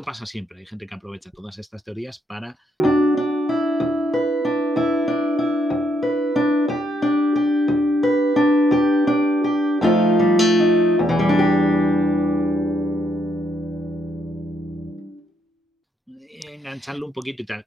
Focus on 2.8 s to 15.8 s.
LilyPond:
\new Staff \with { instrumentName = "Steel-string acoustic guitar" } { \time 12/8 \key e \minor \tempo 4. = 56 << { <e, fis'>4 r8 e,4 r8 e,4 r8 e,4 r8 | e,4 r8 e,4 r8 e,4 r8 f,4 r8 | e,1. | } \\ { d'8 d'8 e'4 b'8 d'8 e'8 d'8 e'4 b'8 d'8 | g'8 d'8 g'4 b'8 d'8 g'8 d'8 g'8 <f a ees' f'>8 g16 a16 ees'8 | <e g d' g'>1. | } >> }